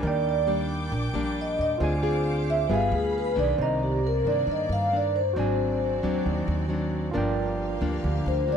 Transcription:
Already playing: nylon-string guitar G3 A#3 D4
0.03 upright bass D#2, nylon-string guitar D#3, string section D4 G5 D6, tine electric piano A#4 D5
0.07 vibraphone D5, tine electric piano G5
0.29 vibraphone D5
0.47 nylon-string guitar G3 A#3 D4
0.91 upright bass A#1, nylon-string guitar A#2
1.14 upright bass A#1, nylon-string guitar G3 A#3 D4
1.41 vibraphone D#5
1.59 upright bass D#2, vibraphone D#5
1.78 upright bass D2, nylon-string guitar D3 C4 F4, tine electric piano F4 C5, string section C5 F5 D6
1.82 nylon-string guitar G#4, tine electric piano D5 G#5
2.02 nylon-string guitar C4 F4 G#4
2.50 vibraphone E5
2.69 upright bass G1, nylon-string guitar G3 B3 F4 G#4, string section G#4 F5 B5, tine electric piano B4 F5 G#5
2.74 vibraphone F5
2.92 upright bass D2, vibraphone G#4
3.18 vibraphone B4
3.36 upright bass B1, nylon-string guitar D#3 A#3 D4, vibraphone D5
3.58 upright bass C2, nylon-string guitar C3, string section A#3 D5, tine electric piano C5 D5, vibraphone D#5
3.62 tine electric piano A#5
3.83 vibraphone G4
4.07 vibraphone A#4
4.25 upright bass G2, nylon-string guitar D#3 A#3 D4, vibraphone D5
4.47 upright bass G2, nylon-string guitar G2
4.52 vibraphone D#5
4.69 upright bass G2, vibraphone F5
4.92 nylon-string guitar D#3 A#3 D4
4.97 vibraphone D5
5.16 vibraphone C5
5.33 upright bass G#1, nylon-string guitar G#2 F#3 C4, string section C4 F#4 D5, tine electric piano F#4 C5 D5
5.38 nylon-string guitar D4, tine electric piano G#5
6.03 upright bass D#2, nylon-string guitar F#3 C4 D4
6.25 upright bass D#2, nylon-string guitar D#3
6.48 upright bass D#2
6.69 nylon-string guitar F#3 C4 D4
7.11 upright bass G1, nylon-string guitar G2 F3 A#3 D4, string section A#3 G4 F5, tine electric piano F4 A#4 D5
7.17 tine electric piano G5
7.81 upright bass D2, nylon-string guitar F3 A#3 D4
8.03 upright bass D2, nylon-string guitar D3
8.26 upright bass D2, vibraphone C5
8.47 nylon-string guitar F3 A#3 D4
8.52 vibraphone D5

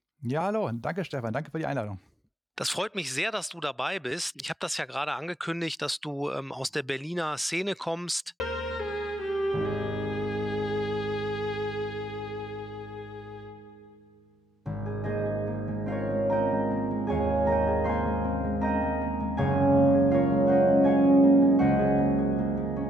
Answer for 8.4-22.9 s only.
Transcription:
Already playing: harp D#2 G#3 C#4 F4
8.41 viola A#4
8.80 viola G#4
9.21 viola G4
9.53 harp G#1 G#3
9.57 harp C4 D#4
9.62 harp G4, viola G#4
14.66 harp G#1
14.86 harp G#4
15.04 harp A#3 G#4 C5 D#5
15.26 harp G#4
15.47 harp A#3
15.68 harp G#3
15.86 harp C4 F4 A#4 F5
15.92 harp C#5
16.10 harp G#3
16.30 harp C4 A#4 D#5 G5 A#5
16.52 harp G#3
16.71 harp A#3
16.91 harp G#3
17.07 harp D#2 G#4 C#5 G#5
17.12 harp F5
17.29 harp G#4
17.44 harp A#3 A#4 A#5
17.49 harp D#5 G5
17.67 harp G#4
17.84 harp A#3 C5 F5 C6
17.89 harp G#5
18.05 harp G#3
18.24 harp C4
18.44 harp G#3
18.61 harp C4 A#4 D#5 G5 A#5
18.82 harp G#3
19.02 harp A#3
19.20 harp G#3
19.37 harp F#1 G#4 C#5 F5 G#5
19.58 harp G#4
19.76 harp A#3
19.95 harp G#4
20.11 harp A#3 F4 A#4 C#5 F5
20.31 harp G#3
20.47 harp C#4 F#4 C5 F#5
20.51 harp D#5
20.68 harp G#3
20.84 harp C#4 G#4 C#5 F5 G#5
21.04 harp G#3
21.23 harp A#3
21.42 harp G#3
21.59 harp C#2 F#4 C5 D#5 F#5
21.79 harp G#4
21.98 harp A#3
22.18 harp G#4
22.38 harp A#3
22.57 harp G#3
22.76 harp C#4

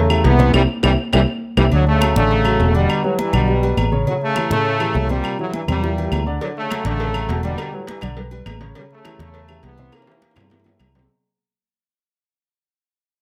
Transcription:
Already playing: fingered electric bass E2, trombone section C#3 A3
0.10 upright piano E3 E4 G4, high conga, low agogo, claves
0.24 fingered electric bass C2, upright piano E3 E4 G4, trombone section E3 B3, cowbell, high conga, low timbale
0.38 upright piano C3 C4 C5, high conga, low agogo
0.54 fingered electric bass C2, trombone section C3 E3 G3, upright piano C4 E4 G4, cowbell, high conga, high timbale, claves
0.83 fingered electric bass C2, trombone section C3 E3 G3, upright piano C4 E4 G4, cowbell, high conga, high timbale, claves
1.13 fingered electric bass C2, trombone section C3 E3 G3, upright piano C4 E4 G4, cowbell, high conga, high timbale, claves
1.57 fingered electric bass C2, trombone section C3 E3 G3, upright piano C4 E4 G4, cowbell, high conga, high timbale, claves
1.72 fingered electric bass D2, trombone section A2 F#3, upright piano D3 D4 D5, high conga, low agogo
1.87 trombone section C#3 A3, high conga
2.01 upright piano F#3 F#4 A4, high conga, low timbale, low agogo, claves
2.16 fingered electric bass A1, trombone section C#3 A3, upright piano D3 D4 D5, high conga
2.31 high conga, low agogo
2.45 upright piano F#3 F#4 A4, high conga, low agogo, claves
2.60 fingered electric bass E1, upright piano F#3 F#4, high conga, low timbale
2.74 trombone section B2 G3, upright piano D3 D4 D5, high conga, low agogo
2.89 high conga, low agogo, claves
3.04 trombone section A2 F#3, upright piano G3 G4 B4, high conga
3.19 trombone section G2 E3, high conga, low timbale, low agogo
3.33 fingered electric bass B1, trombone section B2 G3, upright piano D3 D4 D5, high conga, low conga, low agogo, claves
3.48 upright piano G3 G4 B4, high conga
3.63 upright piano G3 G4 B4, high conga, low agogo
3.77 fingered electric bass A1, high conga, low timbale, low agogo, claves
3.92 upright piano C#3 C#4 C#5, high conga
4.06 trombone section A2 F#3, upright piano C#3 C#4 C#5, high conga, low agogo
4.21 trombone section C#3 A3, high conga
4.36 upright piano E3 E4 G4, high conga, low timbale, low agogo, claves
4.50 fingered electric bass A2, upright piano C#3 C#4 C#5, trombone section C#3 A3, high conga
4.65 high conga, low agogo
4.80 upright piano E3 E4 G4, high conga, low agogo, claves
4.94 fingered electric bass C2, upright piano E3 E4 G4, high conga, low timbale
5.09 trombone section A#2 G3, upright piano C3 C4 C5, high conga, low agogo
5.24 high conga, low agogo, claves
5.39 trombone section A2 F#3, upright piano E3 E4 G4, high conga
5.54 trombone section G2 E3, high conga, low timbale, low agogo
5.68 fingered electric bass E2, trombone section A#2 G3, upright piano C3 C4 C5, high conga, low conga, low agogo, claves
5.83 upright piano E3 E4 G4, high conga, low conga
5.98 upright piano E3 E4 G4, high conga, low agogo
6.12 fingered electric bass D2, high conga, low timbale, low agogo, claves
6.26 upright piano D3 D4 D5, high conga
6.40 trombone section A2 F#3, upright piano D3 D4 D5, cowbell, high conga, low agogo
6.57 trombone section C#3 A3, high conga
6.70 upright piano F#3 F#4 A4, cowbell, high conga, low timbale, low agogo, claves
6.85 fingered electric bass A1, trombone section C#3 A3, upright piano D3 D4 D5, cowbell, high conga
7.00 cowbell, high conga, low agogo
7.14 upright piano F#3 F#4 A4, high conga, low agogo, claves
7.29 fingered electric bass E1, upright piano F#3 F#4 A4, cowbell, high conga, low timbale
7.43 trombone section B2 G3, upright piano D3 D4 D5, high conga, low agogo
7.58 cowbell, high conga, low agogo, claves
7.72 trombone section A2 F#3, upright piano G3 G4 B4, high conga
7.87 trombone section G2 E3, cowbell, high conga, low timbale, low agogo
8.01 fingered electric bass B1, upright piano D3 D4 D5, cowbell, high conga, low conga, low agogo, claves
8.17 upright piano G3 G4 B4, cowbell, high conga
8.31 upright piano G3 G4 B4, high conga, low agogo
8.46 fingered electric bass A1, cowbell, high conga, low timbale, low agogo, claves
8.61 upright piano C#3 C#4 C#5, cowbell
8.75 upright piano C#3 C#4 C#5, trombone section C#3 G3, cowbell, high conga, low agogo
8.91 trombone section C#3 A3, high conga
9.05 upright piano E3 E4 G4, cowbell, high conga, low timbale, low agogo, claves
9.19 fingered electric bass E2, upright piano C#3 C#4 C#5, trombone section C#3 A3, cowbell, high conga
9.34 cowbell, high conga, low agogo
9.48 upright piano E3 E4 G4, high conga, low agogo, claves
9.63 fingered electric bass C2, upright piano E3 E4 G4, trombone section E3 B3, cowbell, high conga, low timbale
9.78 upright piano C3 C4 C5, high conga, low agogo
9.92 trombone section E3 A#3, cowbell, high bongo, high conga, high timbale, low agogo, claves
10.02 high timbale
10.07 upright piano E3 E4 G4, high bongo, high conga
10.12 high timbale
10.22 cowbell, high conga, low agogo
10.31 high timbale
10.36 fingered electric bass G2, upright piano C3 C4 C5, cowbell, low bongo, high conga, low conga, low agogo, claves
10.40 low timbale
10.50 upright piano E3 E4 G4, cowbell, low bongo, high conga, low timbale
10.60 low timbale
10.64 upright piano E3 E4 G4, low bongo, high conga, low agogo
10.69 low timbale
10.79 fingered electric bass C2, cowbell, low bongo, low conga, low timbale, low agogo, claves
10.95 upright piano C3 C4 C5, cowbell, low bongo, low conga, low timbale

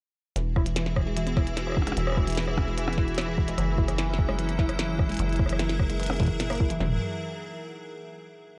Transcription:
0.36 acid bass E1, synth texture E3 E5, synth pluck E3, ambient pad E3 E4 F#4 G#4, closed hi-hat
0.56 synth pluck E4, kick, cross-stick
0.66 synth pluck E3, closed hi-hat
0.76 synth pluck E3, snare, closed hi-hat
0.86 synth pluck E3, snare
0.96 kick, cross-stick
1.06 synth pluck G#3
1.16 synth pluck E3, closed hi-hat
1.27 synth pluck B3, closed hi-hat
1.37 synth pluck E4, kick, cross-stick, snare
1.47 closed hi-hat
1.57 synth pluck E3, snare, closed hi-hat
1.67 synth pluck E3, cross-stick
1.70 cross-stick
1.72 cross-stick
1.74 synth pluck E3, kick, cross-stick, percussion blips
1.82 percussion blips
1.87 synth pluck G#3, closed hi-hat, percussion blips
1.92 percussion blips
1.97 acid bass E1, synth pluck E3, closed hi-hat
2.07 cross-stick
2.10 cross-stick
2.12 cross-stick
2.15 synth pluck E4, kick, cross-stick
2.17 cross-stick
2.20 cross-stick
2.22 cross-stick
2.25 synth pluck E3, cross-stick, closed hi-hat
2.30 closed hi-hat
2.32 closed hi-hat
2.35 synth pluck E3, snare, closed hi-hat
2.37 closed hi-hat
2.40 closed hi-hat
2.45 synth pluck E3, cross-stick, closed hi-hat
2.57 kick, percussion blips
2.67 synth pluck G#3
2.77 synth pluck E3, closed hi-hat
2.87 synth pluck B3, percussion blips
2.93 closed hi-hat
2.98 synth pluck E4, kick, snare
3.08 closed hi-hat
3.15 synth pluck E3, cross-stick, snare, closed hi-hat
3.18 closed hi-hat
3.21 closed hi-hat
3.28 synth pluck E3
3.38 synth pluck E3, kick
3.48 synth pluck G#3, closed hi-hat
3.58 acid bass F#1, synth pluck E3, ambient pad F#3 C#4 E4, cross-stick, closed hi-hat
3.78 synth pluck E4, kick
3.88 synth pluck E3, cross-stick, closed hi-hat
3.98 synth pluck E3, snare, closed hi-hat
4.08 synth pluck E3
4.14 snare
4.19 kick
4.28 synth pluck G#3, cross-stick
4.39 synth pluck E3, closed hi-hat
4.49 synth pluck B3, closed hi-hat
4.59 synth pluck E4, kick, snare
4.69 cross-stick, closed hi-hat
4.79 synth pluck E3, snare, closed hi-hat
4.89 synth pluck E3
4.99 synth pluck E3, kick, cross-stick
5.09 synth pluck G#3, closed hi-hat
5.12 closed hi-hat
5.14 closed hi-hat
5.17 synth pluck E3, ambient pad G#4 E5, closed hi-hat
5.19 acid bass F#1, ambient pad A#4, closed hi-hat
5.29 closed hi-hat
5.33 closed hi-hat
5.36 synth pluck E4, kick, cross-stick, closed hi-hat
5.46 synth pluck E3, cross-stick, closed hi-hat
5.53 cross-stick
5.59 synth pluck E3, snare, closed hi-hat
5.69 synth pluck E3, snare, closed hi-hat
5.80 kick, cross-stick
5.90 synth pluck G#3, closed hi-hat
6.00 synth pluck E3, closed hi-hat
6.03 closed hi-hat
6.06 synth pluck A#3, cross-stick, closed hi-hat
6.10 closed hi-hat, percussion blips
6.13 closed hi-hat
6.16 snare, closed hi-hat
6.20 synth pluck E3, kick, closed hi-hat
6.22 kick, closed hi-hat
6.25 kick, closed hi-hat
6.27 kick
6.40 synth pluck A#2, snare, closed hi-hat
6.50 synth pluck A#3, cross-stick, closed hi-hat
6.52 closed hi-hat
6.55 closed hi-hat
6.57 synth pluck E4, kick, closed hi-hat
6.70 synth pluck E3, closed hi-hat
6.80 acid bass E1, synth pluck E3, snare, floor tom

